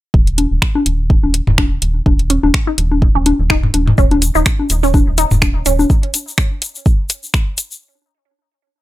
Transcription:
0.14 0.46 D#1 medium
0.14 kick loud
0.27 closed hi-hat soft
0.38 closed hi-hat medium
0.38 high conga soft
0.51 0.59 D#1 medium
0.62 finger snap medium
0.62 kick loud
0.75 high conga medium
0.86 1.18 D#1 medium
0.86 closed hi-hat medium
1.10 kick loud
1.23 1.41 D#1 medium
1.23 high conga soft
1.34 closed hi-hat medium
1.47 1.78 D#1 medium
1.47 mid tom medium
1.58 finger snap medium
1.58 kick loud
1.58 high conga medium
1.82 2.01 D#1 medium
1.82 closed hi-hat medium
2.06 2.38 D#1 loud
2.06 kick loud
2.06 high conga soft
2.19 closed hi-hat soft
2.30 2.32 C#4 medium
2.30 closed hi-hat medium
2.43 2.51 D#1 medium
2.43 high conga medium
2.54 finger snap medium
2.54 kick loud
2.67 2.70 D#4 medium
2.78 3.10 D#1 medium
2.78 closed hi-hat medium
2.91 high conga soft
3.02 kick loud
3.15 3.33 D#1 medium
3.15 3.17 C#4 medium
3.26 closed hi-hat medium
3.26 high conga medium
3.39 3.70 D#1 medium
3.50 3.54 D#4 medium
3.50 finger snap medium
3.50 kick loud
3.63 mid tom medium
3.74 3.93 D#1 medium
3.74 closed hi-hat medium
3.74 high conga soft
3.88 mid tom medium
3.98 4.30 D#1 loud
3.98 4.00 C#4 medium
3.98 kick loud
3.98 shaker soft
4.11 closed hi-hat soft
4.11 high conga medium
4.22 closed hi-hat medium
4.22 shaker medium
4.35 4.43 D#1 medium
4.35 4.38 D#4 medium
4.35 shaker medium
4.46 finger snap medium
4.46 kick loud
4.46 shaker soft
4.59 high conga soft
4.70 5.02 D#1 medium
4.70 closed hi-hat medium
4.70 shaker medium
4.83 4.85 C#4 medium
4.83 shaker soft
4.94 kick loud
4.94 high conga medium
4.94 shaker soft
5.07 5.25 D#1 medium
5.18 5.22 D#4 medium
5.18 closed hi-hat medium
5.18 shaker medium
5.31 5.62 D#1 medium
5.31 mid tom medium
5.31 shaker medium
5.42 finger snap medium
5.42 kick loud
5.42 high conga soft
5.42 shaker soft
5.66 5.85 D#1 medium
5.66 5.68 C#4 medium
5.66 closed hi-hat medium
5.66 shaker medium
5.79 high conga medium
5.79 shaker medium
5.90 kick loud
5.90 shaker soft
6.03 closed hi-hat soft
6.14 closed hi-hat medium
6.14 shaker loud
6.28 shaker medium
6.38 finger snap medium
6.38 kick loud
6.38 shaker soft
6.62 closed hi-hat medium
6.62 shaker medium
6.75 shaker soft
6.86 kick loud
6.86 shaker soft
7.09 closed hi-hat medium
7.09 shaker medium
7.23 shaker medium
7.34 finger snap medium
7.34 kick loud
7.34 shaker soft
7.58 closed hi-hat medium
7.58 shaker loud
7.71 shaker medium

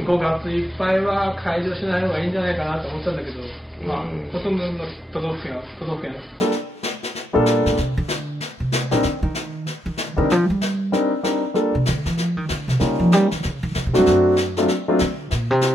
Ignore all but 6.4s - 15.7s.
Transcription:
6.40 6.51 G3 medium
6.40 6.51 A#3 soft
6.40 6.51 D4 soft
6.40 6.51 F4 soft
6.40 6.51 A4 medium
6.51 brush sweep soft
6.51 snare soft
6.83 snare medium
7.03 snare soft
7.15 brush sweep soft
7.15 snare soft
7.33 7.64 A#2 medium
7.33 7.75 G3 medium
7.33 7.75 A#3 medium
7.33 7.75 D4 medium
7.33 7.75 F4 medium
7.33 7.75 A4 medium
7.46 snare medium
7.66 7.77 A2 medium
7.66 snare soft
7.77 7.97 C3 medium
7.77 brush sweep medium
7.77 snare soft
7.97 8.38 D3 medium
8.08 snare medium
8.40 brush sweep soft
8.40 snare soft
8.60 8.89 C3 medium
8.72 snare medium
8.91 9.03 A#2 medium
8.91 9.02 G3 soft
8.91 9.02 C4 medium
8.91 9.02 D4 soft
8.91 9.02 D#4 soft
8.91 9.03 A#4 medium
8.91 snare soft
9.03 9.22 D3 medium
9.03 brush sweep soft
9.03 snare soft
9.23 9.63 D#3 medium
9.35 snare medium
9.66 brush sweep soft
9.66 snare soft
9.86 10.15 D#3 medium
9.97 snare medium
10.16 10.32 D3 medium
10.16 10.28 G3 medium
10.16 10.28 C4 soft
10.16 10.28 D4 medium
10.16 10.28 D#4 medium
10.16 10.28 A#4 medium
10.30 10.49 F3 medium
10.30 brush sweep soft
10.30 snare soft
10.50 10.90 G3 medium
10.61 snare medium
10.92 11.10 G3 medium
10.92 11.10 C4 soft
10.92 11.10 D4 soft
10.92 11.10 D#4 soft
10.92 11.10 A#4 medium
10.92 brush sweep soft
10.92 snare soft
11.23 11.41 G3 soft
11.23 11.41 C4 soft
11.23 11.41 D4 soft
11.23 11.41 D#4 soft
11.23 11.41 A#4 soft
11.23 snare medium
11.54 11.72 G3 soft
11.54 11.72 A#3 soft
11.54 11.72 D4 soft
11.54 11.72 F4 soft
11.54 11.73 A4 medium
11.54 brush sweep soft
11.54 snare soft
11.75 11.86 C3 medium
11.86 12.05 D3 medium
11.86 snare medium
12.05 12.19 E3 medium
12.05 snare soft
12.17 12.37 F3 medium
12.17 brush sweep medium
12.17 snare soft
12.37 12.48 D#3 medium
12.49 12.67 D3 medium
12.49 snare medium
12.68 12.79 C3 medium
12.68 snare soft
12.80 12.99 C#3 medium
12.80 13.27 G3 soft
12.80 13.27 A#3 soft
12.80 13.27 C#4 soft
12.80 13.27 D#4 soft
12.80 13.28 F4 soft
12.80 brush sweep medium
12.80 snare soft
12.99 13.13 F3 medium
13.12 13.31 G3 medium
13.12 snare medium
13.31 13.43 D#3 medium
13.31 snare soft
13.43 13.62 C#3 medium
13.43 brush sweep soft
13.43 snare soft
13.63 13.74 D#3 medium
13.75 13.85 C#3 medium
13.75 snare medium
13.87 13.96 C3 medium
13.93 14.06 G2 medium
13.93 14.34 F#3 medium
13.93 14.34 A3 soft
13.93 14.35 C4 medium
13.93 14.35 D4 medium
13.93 14.35 F#4 medium
13.93 snare soft
14.06 14.65 F#2 medium
14.06 brush sweep soft
14.06 snare soft
14.36 snare medium
14.57 14.67 F#3 medium
14.57 14.68 A3 medium
14.57 14.68 C4 soft
14.57 14.68 D4 soft
14.57 14.68 F4 medium
14.57 snare soft
14.68 brush sweep soft
14.68 snare soft
14.88 14.99 F#3 medium
14.88 14.99 A3 medium
14.88 14.99 C4 medium
14.88 14.99 D4 medium
14.88 14.99 F4 medium
14.99 15.30 D3 medium
14.99 snare medium
15.31 15.51 A#2 medium
15.31 brush sweep soft
15.31 snare soft
15.51 15.75 C3 medium
15.61 snare medium

